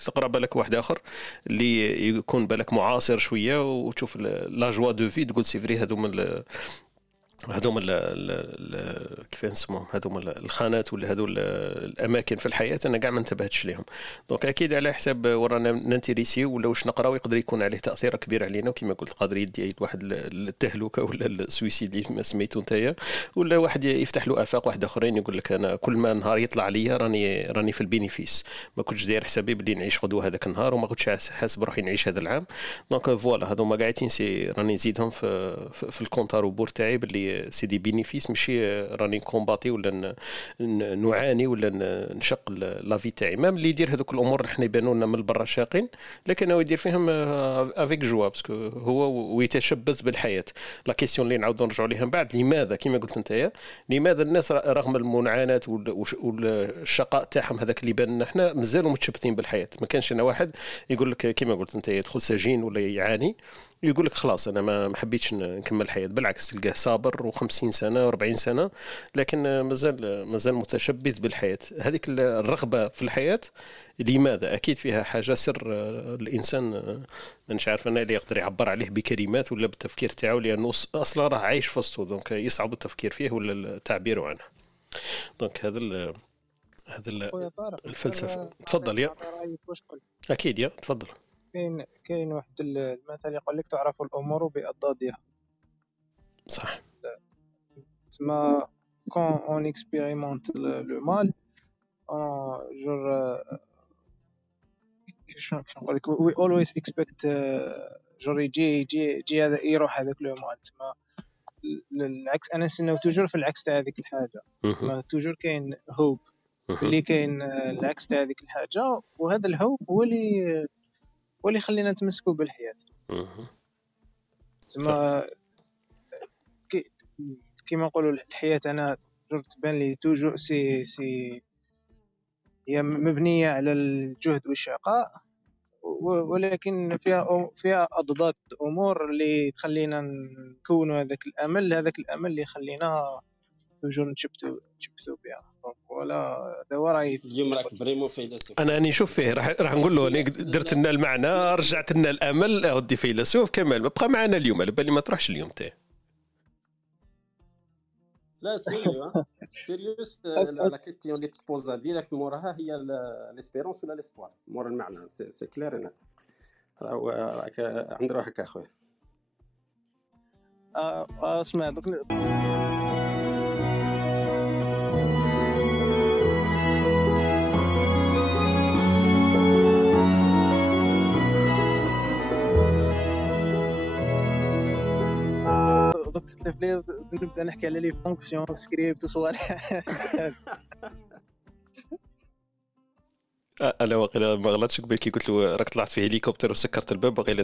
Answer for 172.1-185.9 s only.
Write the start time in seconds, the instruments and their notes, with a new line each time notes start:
Already playing: grand piano A1 C#4 E4 C#5 E5
172.19 grand piano B1, cello section B2, viola section F#3 E4, violin section F#4 B4 G#5
172.43 grand piano B3
172.54 viola section B3 F#4, violin section E4 F#4
172.67 grand piano E4
172.89 cello section B2, viola section F#3 E4, violin section F#4 B4 F#5, grand piano B4
173.13 grand piano E4
173.25 viola section B3 F#4, violin section E4 F#4
173.36 grand piano B3
173.58 grand piano B1, cello section B2, viola section F#3 D#4, violin section D#4 B4
173.82 grand piano B3
173.94 viola section B3 F#4, violin section F#4 D#5
174.04 grand piano D#4
174.26 cello section B2, viola section F#3 D#4, violin section D#4 B4, grand piano B4
174.49 grand piano D#4
174.61 viola section B3 F#4, violin section F#4 D#5
174.72 grand piano B3
174.92 grand piano D#2, cello section D#2, viola section A3 F#4, violin section B4 B5
175.14 grand piano B3
175.25 viola section B3 D#4, violin section A4 D#5
175.37 grand piano F#4
175.57 cello section D#2, viola section A3 F#4, violin section B4 C#6, grand piano B4
175.80 grand piano A4
175.89 viola section B3 D#4, violin section A4 D#5
176.00 grand piano F#4
176.21 grand piano E2, cello section E2, viola section G#3 E4, violin section B4 B5
176.42 grand piano B3
176.53 viola section B3 G#4, violin section G#4 E5
176.64 grand piano E4
176.84 cello section E2, viola section G#3 E4, violin section B4, grand piano B4
177.07 grand piano G#4
177.17 viola section B3 G#4, violin section G#4 E5 G#5
177.30 grand piano E4
177.52 cello section F2, grand piano F2, viola section F3 C#4, violin section F4 B4 C#6
177.75 grand piano B3
177.83 viola section G#3 B3, violin section G#4 C#5
177.94 grand piano C#4
178.14 cello section F2, viola section F3 C#4, violin section F4 B4 D#6, grand piano B4
178.35 grand piano G#4
178.44 viola section G#3 B3, violin section G#4 C#5
178.55 grand piano C#4
178.73 grand piano F#2, cello section F#2, viola section F#3 C#4, violin section A4 C#5 C#6
178.94 grand piano A3
179.03 viola section A3, violin section F#4 A4
179.14 grand piano C#4
179.32 cello section F#2, viola section F#3 C#4, violin section A4 C#5, grand piano A4
179.53 grand piano F#4
179.63 viola section A3, violin section F#4 A4 A5
179.73 grand piano C#4
179.92 grand piano F#2, cello section F#2, viola section F#3 C#4, violin section E4 C#5 A#5
180.13 grand piano C#4
180.22 viola section E3 A#3, violin section F#4 A#4
180.31 grand piano E4
180.51 cello section F#2, viola section F#3 C#4, violin section E4 C#5 C#6, grand piano C#5
180.72 grand piano F#4
180.82 viola section E3 A#3, violin section F#4 A#4
180.91 grand piano E4
181.13 grand piano B1, timpani B2, cello section B2, viola section G#3 E4, violin section B4 B5
181.34 grand piano B3
181.47 viola section E3 B3, violin section G#4 E5
181.58 grand piano E4 G#4
181.81 grand piano B1, cello section B2, viola section D#3 D#4, violin section B4 C5
182.05 grand piano C4
182.18 viola section F#3 C4, violin section A4 B4 D#5
182.30 grand piano D#4 A4
182.54 grand piano E2, cello section E2, timpani E2, viola section G#3 E4, violin section B4 D#5
182.79 grand piano B3
182.91 viola section E3 B3, violin section G#4 E5
183.03 grand piano E4
183.28 cello section E2, viola section G#3 E4, violin section B4 E5, grand piano B4
183.53 grand piano G#4
183.65 viola section E3 B3
183.76 grand piano E4
184.01 cello section E2, grand piano B2, viola section G#3 E4, violin section C#5
184.25 grand piano B3
184.39 viola section E3 B3
184.52 grand piano E4
184.74 cello section E2, viola section G#3 E4, violin section B4, grand piano B4
185.00 grand piano G#4
185.11 viola section E3 B3
185.24 grand piano E4
185.45 grand piano E2, bassoon B3, clarinet E4, french horn section B4, cor anglais E5, flute G#5
185.67 grand piano B3
185.77 french horn section G#4
185.89 grand piano E4